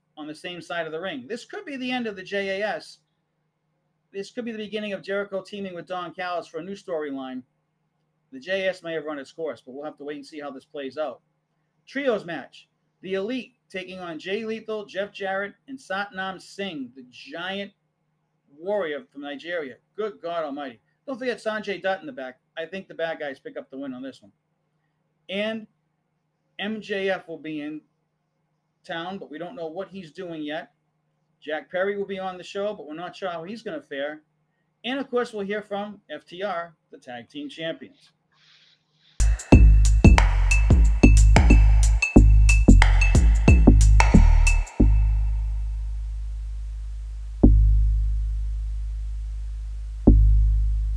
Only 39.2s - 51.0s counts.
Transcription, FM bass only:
Already playing: G#1
39.52 G#1
40.04 F#1
40.51 G#1
41.03 G#1
41.50 G#1
42.16 G#1
42.68 F#1
43.15 G#1
43.67 G#1
44.14 D#1
44.80 G#1
47.43 G#1
50.07 G#1

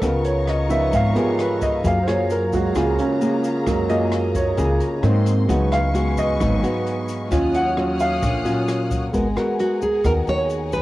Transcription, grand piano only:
0.04 A#4
0.25 C#5
0.49 D#5
0.69 F3 B3 D#4 E5
0.95 F5
1.13 G4
1.18 G#4
1.41 B4
1.62 D#5
1.86 F5
2.03 C5
2.08 C#5
2.32 A#4
2.53 G#3 A#3 F#4
2.77 F4
2.99 C#4
3.67 G#3 A#3
3.89 D#5
4.36 C#5
5.03 F#3 A#3 C4
5.49 F#3 B3 D#4
5.72 F5
6.18 D#5
6.40 F#3 B3 D#4
7.31 F#3 C#4 F4
7.55 F#5
8.00 F5
9.36 F#5

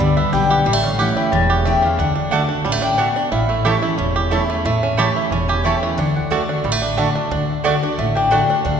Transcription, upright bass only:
0.00 C#2
0.33 B1
0.65 A1
1.32 E1
1.99 D2
2.65 A1
3.31 A1
3.98 E1
4.65 A1
5.31 E1
5.98 D2
6.64 A1
7.31 D2
7.98 A1
8.65 D2

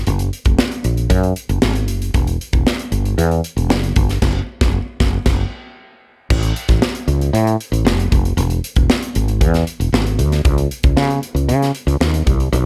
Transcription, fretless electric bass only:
0.07 F#1
0.46 F#1
0.85 A#1
1.10 F#2
1.49 F#1
1.63 G#1
1.89 F#1
2.14 E1
2.53 E1
2.92 G1
3.18 E2
3.57 E1
3.70 F#1
3.96 G1
4.22 F#1
4.61 F#1
5.00 F#1
5.26 F#1
6.30 A1
6.69 A1
7.08 C#2
7.33 A2
7.72 A1
7.85 F1
8.12 F1
8.37 E1
8.76 E1
9.16 G#1
9.41 E2
9.80 E1
9.93 G#1
10.19 D2
10.45 C#2
10.84 C#2
10.97 C#3
11.35 C#2
11.49 C#3
11.87 C#2
12.00 D#2
12.26 C2
12.52 B1

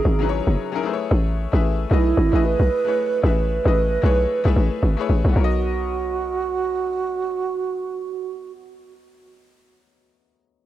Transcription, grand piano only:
Already playing: F#3 C#4 D#4 E4 G#4 A#4
0.19 F#3 C#4 D#4 E4 G#4 B4
0.29 C#5
0.72 F#3 C#4 D#4 E4 G#4 A#4
0.83 A3 E4 G#4 B4 C5
0.94 C#5
1.52 A3 E4 G#4 B4 E5
1.89 A3 E4 G#4 B4 D#5
2.31 A3 E4 G#4 B4 D#5
2.85 A3 E4 G#4 B4 C#5
3.22 A3 E4 G#4 B4 E5
3.64 A3 E4 G#4 B4 D#5
4.02 A3 E4 G#4 B4 C#5
4.44 A3 E4 G#4 B4 E5
4.97 A3 E4 G#4 B4 C#5
5.29 B3 F#4
5.36 A#4 C#5
5.44 D#5

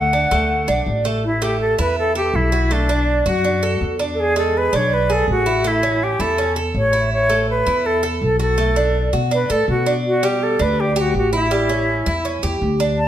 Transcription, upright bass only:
Already playing: D2
0.31 D2
0.68 B1
0.86 A1
1.79 E2
2.34 B1
3.26 F#2
3.81 E2
4.73 B1
5.28 A1
6.19 E2
6.74 A1
7.66 E2
8.22 B1
9.13 B2
9.50 A2
9.68 B2
10.60 D2
11.14 A1
12.06 E2
12.43 E2
12.61 D2

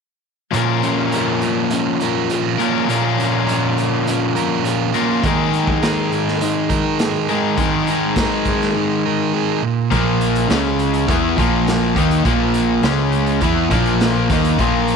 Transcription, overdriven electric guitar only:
0.51 A#2 F3 A#3 C#4 F4
0.55 A#4
2.58 A#2 F3 A#3 C#4 F4 A#4
2.86 A#2 F3 A#3 C#4 F4
2.91 A#4
4.94 F3 A#3 C#4 F4 A#4
4.98 A#2
5.24 D#3 G#3 D#4 G#4
5.28 A#4
7.29 D#3 G#3 D#4 G#4 A#4
7.56 D#3 G#3 D#4 G#4 A#4
9.91 A#2 F3 A#3
10.51 C#3 G#3 C#4
11.09 E3 B3 E4
11.38 A#2 F3 A#3
11.96 D#3 A#3 D#4
12.24 A#2 F3 A#3
12.83 C#3 G#3 C#4
13.42 E3 B3 E4
13.71 A#2 F3 A#3
14.31 D#3 A#3 D#4
14.60 A#2 F3 A#3

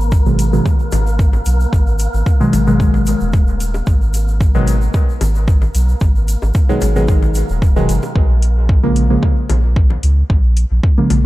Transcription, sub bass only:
Already playing: G#1
0.92 G#1
1.46 B1
1.73 G#1
2.14 G#1
2.53 G#1
3.21 D#1
3.87 G#1
5.21 G#1
5.75 B1
6.01 G#1
6.42 G#1
6.82 G#1
7.49 D#1
7.89 F#1
8.16 A#1
9.50 A#1
10.03 C#2
10.30 A#1
10.71 A#1
11.10 A#1

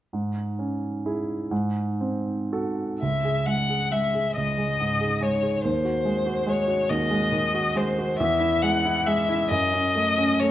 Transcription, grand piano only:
0.13 G#2
0.59 C#4
1.06 E4 G#4
1.51 G#2
2.01 C4
2.53 F#4 A4
3.02 C#2
3.25 G#4
3.47 G#3
3.69 G#4
3.91 G#3
4.14 G#4
4.37 C#2
4.58 G#3
4.80 G#2
5.01 G#4
5.21 G#3
5.42 G#4
5.64 D#2
5.85 F#4
6.05 G#3
6.26 F#4
6.46 G#3
6.68 F#4
6.90 D#2
7.10 G#3
7.32 D#3
7.54 F#4
7.75 G#3
7.98 F#4
8.20 E2
8.40 E4
8.63 G#3
8.85 E4
9.07 G#3
9.29 E4
9.51 F#2
9.73 C#4
9.95 A3
10.18 C#4
10.42 A3

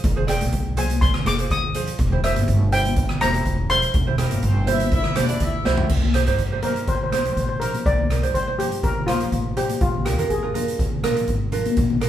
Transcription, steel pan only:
0.29 G5
0.79 G#5
1.01 C6
1.27 D6
1.51 D#6
2.24 E5
2.73 G5
3.21 A#5
3.70 C6
6.63 A#4
6.88 C5
6.95 C5
7.04 C5
7.10 C5
7.18 C5
7.26 C5
7.33 C5
7.41 C5
7.49 C5
7.60 A#4
7.86 D5
8.34 C5
8.59 G4
8.84 A#4
9.07 F4
9.57 G4
9.81 F4
10.05 G4
10.30 G#4

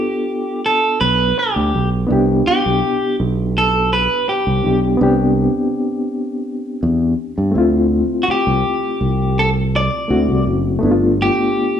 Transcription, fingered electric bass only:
1.01 B1
1.56 D2
1.74 B1
2.10 C2
2.48 muted fingered electric bass stroke
2.66 B1
3.20 B1
4.47 C2
4.65 B1
5.01 C2
6.83 E2
7.38 G2
7.55 D2
8.28 muted fingered electric bass stroke
8.47 C2
9.01 C2
10.10 D2
10.29 C2
10.47 F#1
10.83 G1

